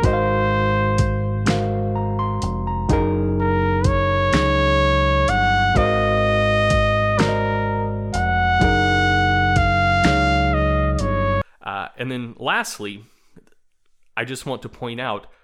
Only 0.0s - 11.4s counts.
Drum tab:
HH |x-xx-x|x-xx-x|x-xx-x|x-xx-x|
SD |---o--|---o--|---o--|---o--|
BD |o-o---|o-o---|o-o---|o-o---|